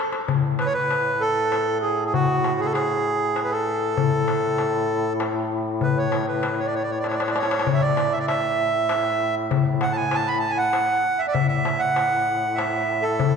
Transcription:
0.12 darbuka ka
0.28 A2, darbuka dum
0.59 B4, darbuka tek
0.66 C#5
0.73 B4
0.91 darbuka tek
1.20 A4
1.52 darbuka tek
1.82 G#4, darbuka ka
2.06 G#4
2.13 F#4, darbuka dum
2.44 darbuka tek
2.60 G#4
2.65 A4
2.72 G#4, darbuka tek
3.36 darbuka tek
3.44 B4
3.51 A4
3.67 darbuka ka
3.97 A2, darbuka dum
4.28 darbuka tek
4.58 darbuka tek
5.20 darbuka tek
5.51 darbuka ka
5.81 B4, darbuka dum
5.98 C#5
6.12 darbuka tek
6.28 B4
6.43 darbuka tek
6.58 C#5
6.66 D5
6.74 C#5, darbuka ka
6.83 D5
6.91 C#5
6.99 D5
7.04 C#5, darbuka tek
7.11 D5, darbuka ka
7.20 C#5, darbuka tek
7.28 D5, darbuka ka
7.36 C#5, darbuka tek
7.43 darbuka ka
7.51 darbuka tek
7.59 darbuka ka
7.67 A2, darbuka dum
7.74 E5
7.81 D5
7.97 darbuka tek
8.12 E5
8.19 D5
8.27 E5, darbuka tek
8.89 darbuka tek
9.20 darbuka ka
9.51 darbuka dum
9.81 F#5, darbuka tek
9.92 A5
9.96 G#5
10.11 A5, darbuka tek
10.28 B5
10.40 A5
10.51 G#5
10.58 F#5
10.73 darbuka tek
11.04 darbuka ka
11.19 E5
11.28 D5
11.32 A2 E5, darbuka dum
11.48 E5
11.65 darbuka tek
11.79 F#5
11.96 darbuka tek
12.55 E5, darbuka tek
12.89 darbuka ka
13.02 A4
13.20 darbuka dum

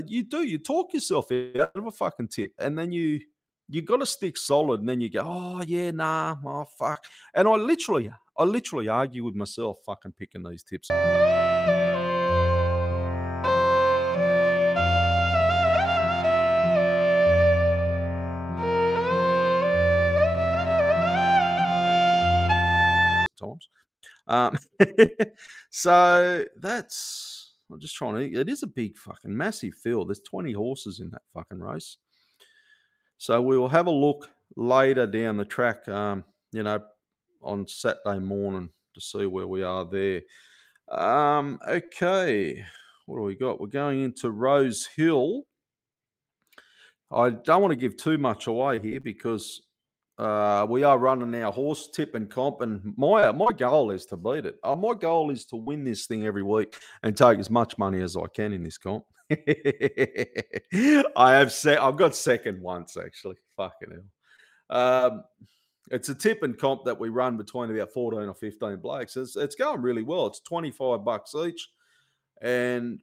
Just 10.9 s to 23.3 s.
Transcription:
Already playing: F2 C3 F3 D5
11.03 F3
11.15 E5
11.65 F3 D5
11.87 D5
11.95 C5
12.28 F2
12.90 C3
13.44 C5
13.52 F3
14.15 F3 D5
14.76 F2 F5
15.35 E5
15.39 C3
15.50 F5
15.64 E5
15.75 G5
15.87 F5
15.97 F3 E5
16.10 F5
16.24 E5
16.63 F3
16.76 D5
17.25 F2
17.86 C3
18.49 F3
18.59 A#4
18.96 C5
19.10 F3
19.62 D5
19.72 F2
20.18 E5
20.34 C3 E5
20.54 F5
20.67 E5
20.79 D5
20.91 E5
20.96 F3
21.03 F5
21.16 G5
21.43 F5
21.58 F3 G5
21.64 F5
22.21 F2
22.50 A5
22.82 C3

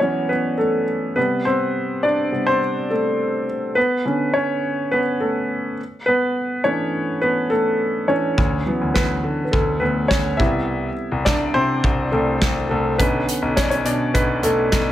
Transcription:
Already playing: B3 C#4 B4 D5
0.00 E3 F#3 B3 C#4 C#5
0.29 B3 B4
0.58 A3 A4
1.16 C3 G3 B3 B4
1.45 C4 C5
2.03 D4 D5
2.32 C3 G3 B3
2.47 C4 C5
2.90 A3 A4
3.75 B3 B4
4.05 D3 B3 C#4
4.34 C#4 C#5
4.91 B3 B4
5.20 A3 A4
6.06 B3 B4
6.64 E3 A3 C#4 D4 C#5
7.21 B3 B4
7.50 A3 A4
8.08 E3 A3 C#4 D4 C#5
8.38 D2, kick
8.66 E3 F#3 B3
8.81 D2
8.94 D2 B3 B4, kick, snare
9.24 D3
9.45 B4
9.51 D2 A3 A4, kick
9.80 D2 B3 B4
10.08 C#4 C#5, kick, snare
10.37 C2 C3 G3 B3 E4 E5, kick
11.12 C2
11.25 C2 D4 D5, kick, snare
11.54 C3 C4 C5
11.84 C2, kick
12.12 C2 A3 A4
12.42 C2, kick, snare
12.69 C2 A3 A4
12.98 B1 D3 B3 C#4 B4, kick, closed hi-hat
13.29 closed hi-hat
13.42 B1
13.57 B1 C#4 C#5, kick, snare, closed hi-hat
13.63 D5
13.70 C#4 C#5, closed hi-hat
13.85 B2 D4 D5, closed hi-hat
14.14 B1 B3 B4, kick, closed hi-hat
14.43 B1 A3 A4, closed hi-hat
14.72 B1, kick, snare, closed hi-hat

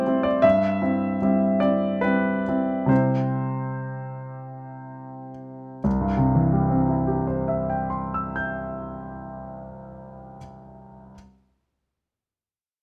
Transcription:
Already playing: A2 G3 C4 E4 C5 D5 G5
0.07 C4 E4
0.23 D5
0.42 G2 E5
0.82 C4 E4
1.22 G3 C4 E4
1.60 C4 E4 D5
2.01 G3 C4 E4 B4
2.48 C4 E4
2.86 C3 G3 C4 E4 C5
5.84 C2
6.01 G2
6.17 C3
6.35 E3
6.53 G3
6.70 C4
6.88 E4
7.07 G4
7.27 C5
7.48 E5
7.70 G5
7.90 C6
8.14 E6
8.36 G6

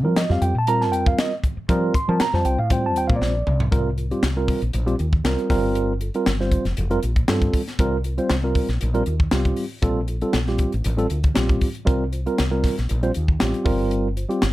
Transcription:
0.04 F3 G3 C4 F4 A#4
0.16 D#5, snare, closed hi-hat
0.29 F2 G3 C4 F4 G4 F5, snare
0.42 F2 G5, closed hi-hat
0.55 A#2 A5
0.67 G3 C4 F4 A#4 A#5, closed hi-hat
0.81 A5, snare
0.92 F2 G5, closed hi-hat
1.06 F5, kick
1.18 D#5, snare, closed hi-hat
1.44 kick, closed hi-hat
1.57 muted fretless electric bass stroke
1.69 F3 G3 C4 F4 A#4, kick, closed hi-hat
1.94 C6, kick, closed hi-hat
2.08 F3 G3 C4 F4 A#4 A5
2.20 A#5, muted fretless electric bass stroke, snare, closed hi-hat
2.33 F2 G3 C4 F4 C5 A5, snare
2.45 C2 G5, closed hi-hat
2.58 A2 F5
2.70 G3 C4 F4 C5 G5, kick, closed hi-hat
2.86 A5
2.96 D#2 G5, closed hi-hat
3.07 A#2 F5, kick
3.16 D5
3.21 A#1, snare
3.47 C2, mid tom
3.60 floor tom
3.72 C2 G3 C4 F4 A#4, kick, closed hi-hat
3.97 F4 A#4, closed hi-hat
4.11 G3 C4 F4 G4, closed hi-hat
4.23 C2, snare, closed hi-hat
4.37 G3 C4 F4 A#4
4.48 kick, open hi-hat
4.62 A#1, closed hi-hat
4.73 A#1 F4 C5, closed hi-hat
4.86 G3 C4 F4 G4, closed hi-hat
4.99 D#2, closed hi-hat
5.13 kick
5.24 C2 G3 C4 F4 A#4, snare, closed hi-hat
5.38 closed hi-hat
5.50 G1 G3 C4 F4 A#4, kick, snare, open hi-hat
5.75 closed hi-hat
6.00 F4 A4, closed hi-hat
6.14 G3 C4 F4 A#4, closed hi-hat
6.26 G1, snare, closed hi-hat
6.40 G3 C4 F4 C5, snare
6.51 kick, closed hi-hat
6.65 F1, snare, closed hi-hat
6.77 F1 F4 A4, closed hi-hat
6.90 G3 C4 F4 A#4, closed hi-hat
7.03 A#1 G4, closed hi-hat
7.16 kick, closed hi-hat
7.28 G2 G3 C4 F4 A4, snare, closed hi-hat
7.42 kick, closed hi-hat
7.54 kick, open hi-hat
7.68 snare, closed hi-hat
7.79 C2 G3 C4 F4 A#4, kick, closed hi-hat
8.04 F4 A#4, closed hi-hat
8.18 G3 C4 F4 C5, closed hi-hat
8.29 C2, snare, closed hi-hat
8.43 G3 C4 F4 A#4
8.55 kick, open hi-hat
8.69 A#1, snare, closed hi-hat
8.80 A#1 F4 A#4, closed hi-hat
8.94 G3 C4 F4 A#4, closed hi-hat
9.06 D#2, closed hi-hat
9.20 kick
9.31 C2 G3 C4 F4 G4, snare, closed hi-hat
9.45 kick, closed hi-hat
9.57 open hi-hat
9.82 A#1 G3 C4 F4 A4, kick, closed hi-hat
10.08 F4 A4, closed hi-hat
10.21 G3 C4 F4 A4, closed hi-hat
10.33 A#1, snare, closed hi-hat
10.47 G3 C4 F4 G4, snare
10.58 kick, closed hi-hat
10.72 A1, closed hi-hat
10.84 A1 F4 A#4, closed hi-hat
10.97 G3 C4 F4 A4, closed hi-hat
11.10 D2 F4 A#4, closed hi-hat
11.24 kick, closed hi-hat
11.34 A#1 G3 C4 F4 G4, snare, closed hi-hat
11.49 kick, closed hi-hat
11.61 kick, open hi-hat
11.75 closed hi-hat
11.85 C2 G3 C4 F4 A#4, kick, closed hi-hat
12.12 F4 C5, closed hi-hat
12.26 G3 C4 F4 A#4, closed hi-hat
12.38 C2, snare, closed hi-hat
12.51 G3 C4 F4 A#4
12.64 kick, snare, open hi-hat
12.78 A#1, snare, closed hi-hat
12.89 A#1 F4 A#4, closed hi-hat
13.03 G3 C4 F4 C5, closed hi-hat
13.14 D#2, closed hi-hat
13.28 kick
13.39 A1 G3 C4 F4 G4, snare, closed hi-hat
13.54 closed hi-hat
13.65 G1 G3 C4 F4 A#4, kick, open hi-hat
13.91 closed hi-hat
14.16 F4 C5, closed hi-hat
14.29 G3 C4 F4 G4, closed hi-hat
14.42 G1, snare, closed hi-hat

